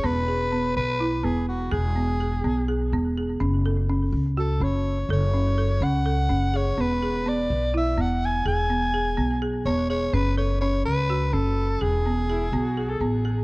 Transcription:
X:1
M:7/8
L:1/16
Q:1/4=125
K:E
V:1 name="Soprano saxophone"
B6 B4 G2 F2 | G8 z6 | z8 A2 c4 | c6 f6 c2 |
B4 =d4 e2 f2 g2 | g8 z2 c2 c2 | B2 c2 c2 B4 A4 | G8- G2 z4 |]
V:2 name="Viola"
z12 z2 | z12 z2 | z12 z2 | z12 z2 |
z12 z2 | z12 z2 | z12 z2 | z4 E2 F3 A G4 |]
V:3 name="Marimba"
B,2 G2 B,4 E2 B,4 | G2 B,2 G2 B,2 G2 B,2 G2 | C2 A2 C4 F2 C4 | A2 C2 A2 C2 A2 C2 G2 |
B,2 G2 B,4 E2 B,4 | G2 B,2 G2 B,2 G2 B,2 G2 | C2 A2 C4 F2 C4 | G2 B,2 G2 B,2 G2 B,2 G2 |]
V:4 name="Upright bass" clef=bass
E,,,6 B,,,4 E,,,4 | E,,,6 B,,,4 E,,,4 | F,,,6 C,,4 F,,,4 | F,,,6 C,,4 F,,,4 |
E,,,6 B,,,4 E,,,4 | E,,,6 B,,,4 E,,,4 | F,,,6 C,,4 F,,,4 | E,,,6 B,,,4 A,,,4 |]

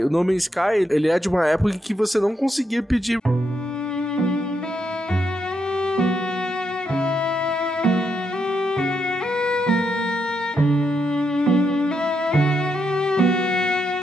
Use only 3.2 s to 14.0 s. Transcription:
X:1
M:4/4
L:1/8
Q:1/4=66
K:Bm
V:1 name="Cello"
D3 E F G F2 | E2 F G F B ^A2 | D3 E F G F2 |]
V:2 name="Cello"
z2 B,2 z2 B,2 | z2 ^A,2 z2 A,2 | z2 B,2 z2 B,2 |]
V:3 name="Cello" clef=bass
z2 F,2 z2 F,2 | z2 F,2 z2 F,2 | z2 F,2 z2 F,2 |]
V:4 name="Cello" clef=bass
B,,2 z2 F,,2 z2 | C,2 z2 C,2 z2 | D,2 z2 D,2 z2 |]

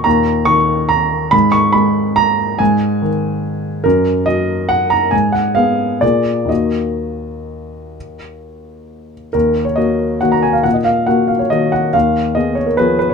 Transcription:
X:1
M:3/4
L:1/16
Q:1/4=139
K:Ebm
V:1 name="Grand piano"
b4 d'4 b4 | c'2 d'2 c'4 b4 | a4 z8 | B4 e4 g2 b2 |
a2 g2 f4 =d4 | e12- | e8- e2 z2 | B3 d e4 g b a f |
g e f2 g2 f d e2 g2 | f4 e2 d B c2 c d |]
V:2 name="Grand piano" clef=bass
[E,,B,,]4 E,8 | A,,4 A,8 | A,,4 E,8 | G,,4 G,8 |
A,,4 [CA]4 [B,,B,A]4 | [E,,E,B,G]12- | [E,,E,B,G]12 | E,,4 [B,G]4 [E,B,G]4 |
B,,4 [B,G]4 [E,B,G]4 | E,,4 [CA]4 [F,CA]4 |]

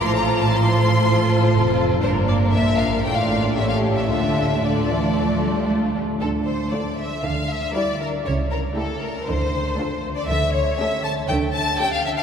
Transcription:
X:1
M:4/4
L:1/16
Q:1/4=119
K:Dm
V:1 name="Violin section"
c' b2 a c'8- c'2 z2 | c2 d2 e2 f2 g f2 d e f2 e | e4 d8 z4 | A2 c2 d2 e2 f2 e2 d2 B2 |
^c2 B2 A2 B2 =c6 z d | e2 ^c2 e2 a2 g2 a2 g f e f |]
V:2 name="Violin section"
[Ac]4 [Ac]12 | B8 [Fd]4 [GA]4 | [FA]4 [FA]8- [FA]2 z2 | z4 [FA]4 z4 [GB]4 |
z4 [GA]4 z4 [FA]4 | z4 [GA]4 z4 [GA]4 |]
V:3 name="Viola section"
[F,F]4 [F,F]12 | [B,D]8 [A,D]4 [A,^C]4 | [A,D]4 [A,D]8- [A,D]2 z2 | z4 [A,D]4 z4 [G,E]4 |
z4 [A,E]4 z4 [A,D]4 | z4 [A,^C]4 z4 [A,C]4 |]
V:4 name="Cello section" clef=bass
A,,12 F,,4 | G,,4 B,,4 A,,4 A,,4 | D,4 D,2 E,2 F,2 G,2 A,2 G,2 | D,4 z4 D,4 z4 |
^C,4 z4 D,4 z4 | D,4 z4 D,4 z4 |]
V:5 name="Double bass section" clef=bass
A,,,12 F,,,4 | G,,,4 B,,,4 A,,,4 A,,,4 | D,,12- D,,2 z2 | D,,4 z4 D,,4 z4 |
^C,,4 z4 D,,4 z4 | D,,4 z4 D,,4 z4 |]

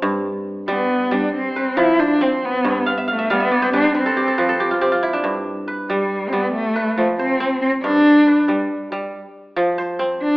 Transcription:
X:1
M:12/8
L:1/16
Q:3/8=92
K:Flyd
V:1 name="Kora"
z12 z2 B4 c6 | z2 f e f e f e d c B c B A G A B A G F G F E D- | D z3 B6 z4 B4 c6 | z4 B6 z8 c6 |]
V:2 name="Kora" clef=bass
G,,4 z2 G,4 G,2 z4 F,4 C4 | G,,4 z2 G,4 G,2 z4 F,4 C4 | G,,4 z2 G,4 G,2 z4 F,4 C4 | G,,4 z2 G,4 G,2 z4 F,4 C4 |]
V:3 name="Cello"
z6 B,4 D2 C4 E2 D2 C2 B,2- | B,2 z2 A,2 B,4 D2 C8 z4 | z6 G,3- G,/2 C/2 B,2 A,4 A,2 C4 C2 | D6 z16 D2 |]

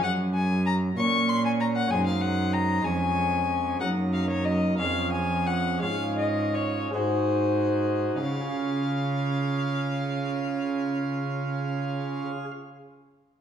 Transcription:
X:1
M:6/8
L:1/16
Q:3/8=56
K:Db
V:1 name="Violin"
g2 a2 b2 d'2 c' a b g | a f g2 b2 a6 | g2 f d e2 f2 a2 g2 | f2 e2 d2 c6 |
f12- | f12 |]
V:2 name="Pipe organ"
G,,6 [B,,B,Dd]6 | [G,,A,Ec]6 [F,,A,Dd]6 | [G,,B,EB]6 [F,,DFA]6 | [A,,A,DFA]6 [A,,A,EGA]6 |
[D,DFAf]12- | [D,DFAf]12 |]
V:3 name="Cello" clef=bass
G,,6 B,,6 | G,,6 F,,6 | G,,6 F,,6 | A,,6 A,,6 |
D,12- | D,12 |]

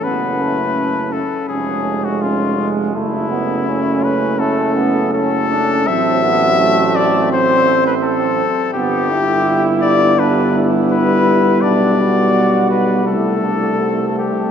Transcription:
X:1
M:4/4
L:1/16
Q:1/4=83
K:F#m
V:1 name="Cornet"
B6 A2 G3 F ^E3 z | E6 B2 A4 A4 | [K:G] e6 d2 c3 B A4 | G6 d2 B3 z B4 |
d6 B2 A6 G2 |]
V:2 name="Flugelhorn"
B,2 A,4 z2 C4 C2 G,2 | A,2 B,2 C4 A,2 B,2 C2 D2 | [K:G] C2 B,2 A,4 C6 z2 | B,2 E6 D2 E6 |
D2 F6 E2 D2 C4 |]
V:3 name="French horn"
C12- C2 z2 | C16 | [K:G] C16- | C2 z2 B,12- |
B,8 A,8 |]
V:4 name="Trombone" clef=bass
A,6 z2 G,8 | A,16 | [K:G] F,12- F,2 z2 | G,16- |
G,16 |]
V:5 name="Tuba" clef=bass
F,,,6 z2 ^E,,,8 | F,,,16 | [K:G] A,,,12- A,,,2 z2 | G,,,16 |
B,,,8 C,,8 |]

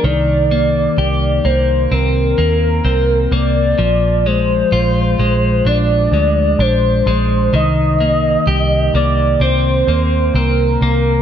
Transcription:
X:1
M:4/4
L:1/8
Q:1/4=64
K:Cm
V:1 name="Soft synth lead"
d3 c B3 d- | d c3 d2 c2 | e3 d c2 B2 |]
V:2 name="Clean electric guitar"
E, B, G B, C B, C B, | F, A, F A, D A, D A, | E, B, G B, C B, C B, |]
V:3 name="Picked electric bass" clef=bass
C,,2 C,, C,, C,, E,, C,, C,, | B,,,2 B,,, B,,, B,,, D,, B,,, B,,, | C,,2 C,, C,, C,, E,, C,, C,, |]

